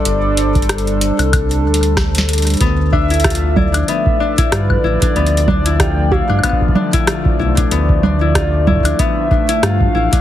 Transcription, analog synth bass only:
X:1
M:4/4
L:1/16
Q:"Swing 16ths" 1/4=94
K:Ddor
V:1 name="Analog synth bass" clef=bass
G,,,6- G,,, C,,3 D,,6 | D,,8 z4 G,,2 A,,, z | D,,6- D,, G,, z6 B,,,2 | D,,8 z4 G,,2 A,,, z |]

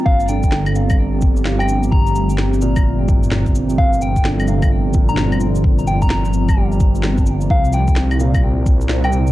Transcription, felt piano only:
X:1
M:4/4
L:1/16
Q:"Swing 16ths" 1/4=129
K:Gm
V:1 name="Felt piano" clef=bass
z2 D,4- D, z8 z | z6 B,,4 C,4- C, z | z4 D,2 C,4 B,, D,4- D, | z8 G,4- G, z3 |
C,4- C, z B,,4- B,, z4 z |]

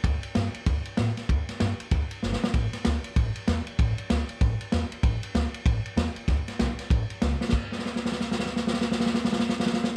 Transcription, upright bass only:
X:1
M:4/4
L:1/8
Q:"Swing" 1/4=193
K:Ador
V:1 name="Upright bass" clef=bass
D,, z G,, z D,, z A,, z | D,, z G,, z D,, z G,,, z | A,,, z D,, z A,,, z E,, z | A,,, z D,, z A,,, z E,, z |
A,,, z D,, z A,,, z E,, z | D,, z B,,, z A,,, z ^C,, z | D,,8- | D,,8 |]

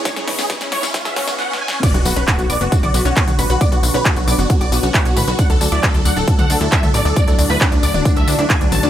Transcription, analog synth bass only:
X:1
M:4/4
L:1/16
Q:1/4=135
K:Bdor
V:1 name="Analog synth bass" clef=bass
z C,, C,, C,, z C,, C,, G,,, z C,, C,, C,, z4 | z B,,, B,,, B,,, z B,,, B,,, F,,, z B,,, B,,, B,,, z B,,, A,,, B,,, | z B,,, B,,, B,,, z B,,, B,,, F,,, z B,,, B,,, B,,, z B,,, A,,, B,,, | z D,, D,, D,, z D,, D,, D,,, z D,, D,, D,, z D,, A,,, D,, |
z D,, D,, D,, z D,, D,, D,,, z D,, D,, D,, z D,, A,,, D,, |]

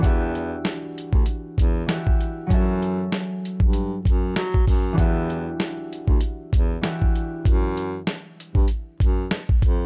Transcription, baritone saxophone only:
X:1
M:4/4
L:1/16
Q:"Swing 16ths" 1/4=97
K:Edor
V:1 name="Baritone saxophone" clef=bass
E,,4 z3 D,, z2 E,,2 z4 | F,,4 z3 G,,3 F,,2 F,2 F,,2 | E,,4 z3 D,, z2 E,,2 z4 | F,,4 z3 G,, z2 F,,2 z2 =F,,2 |]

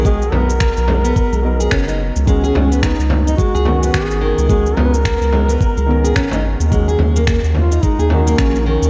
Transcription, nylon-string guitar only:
X:1
M:4/4
L:1/16
Q:"Swing 16ths" 1/4=108
K:C#dor
V:1 name="Nylon-string guitar"
G, z B, z3 G, B,2 G, z G C D z2 | G, G G, B, B, z2 D G, G D, B,3 D,2 | G, z B, z3 G, B,2 G, z G C D z2 | G, G G, A, A, z2 D G, G D, A,3 D,2 |]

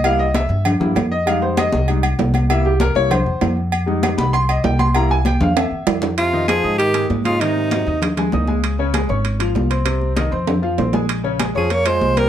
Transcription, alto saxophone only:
X:1
M:4/4
L:1/8
Q:1/4=195
K:Fm
V:1 name="Alto saxophone"
z8 | z8 | z8 | z8 |
z8 | F2 A2 G2 z F | E4 z4 | z8 |
z8 | z3 A d c2 B |]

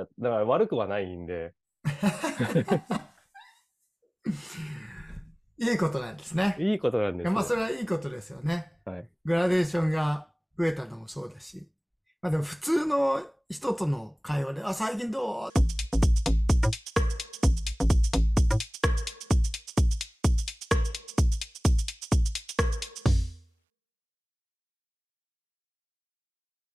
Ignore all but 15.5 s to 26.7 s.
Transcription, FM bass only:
X:1
M:4/4
L:1/16
Q:"Swing 16ths" 1/4=128
K:Clyd
V:1 name="FM bass" clef=bass
A,,,2 z A,,,2 z A,,,2 z A,, z6 | A,,,2 z A,,,2 z A,,,2 z A,, z6 | z16 | z16 |
z16 | z16 |]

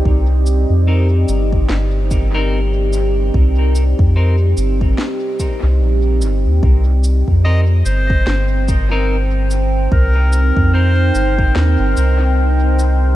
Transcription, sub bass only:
X:1
M:4/4
L:1/16
Q:"Swing 16ths" 1/4=73
K:Cm
V:1 name="Sub bass" clef=bass
C,,3 F,,3 G,,,2 G,,,8 | C,,3 F,,3 G,,,2 z3 C,, B,,,2 G,,, E,, | C,,3 F,,3 G,,,2 G,,,8 | C,,3 F,,3 G,,,2 E,, G,,, C,,6 |]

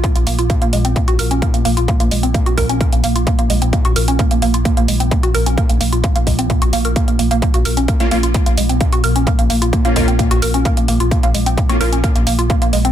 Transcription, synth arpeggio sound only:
X:1
M:4/4
L:1/16
Q:1/4=130
K:Bbm
V:1 name="Synth arpeggio sound"
B, B, B, F B, B, A, C B, G B D B, B, B, F | B, B, A, C B, G B D B, B, B, F B, B, A, C | B, G B D B, B, B, F B, B, A, C B, G B D | B, B, B, F B, B, A, C B, G B, B B, B, B, B, |
B, G B D B, B, B, F B, B, A, C B, G B D | B, B, B, F B, B, A, C B, G B D B, B, B, F | B, B, A, C B, G B D B, B, B, F B, B, A, C |]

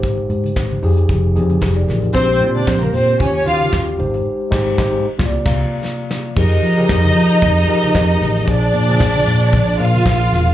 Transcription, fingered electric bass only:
X:1
M:4/4
L:1/16
Q:"Swing 16ths" 1/4=114
K:Fdor
V:1 name="Fingered electric bass" clef=bass
A,,,2 A,,2 A,,,2 F,,2 F,,,2 F,,2 F,,,2 =A,,,2 | B,,,2 B,,2 B,,,2 B,,2 E,,2 E,2 E,,2 A,,,2 | z2 A,,,2 A,,,2 z C,,2 C,,2 z4 z | F,,2 F,2 F,,2 F,2 F,,2 F,2 F,,2 =A,,,2 |
B,,,2 B,,2 B,,,2 B,,2 B,,,2 B,,2 B,,,2 =E,,,2 |]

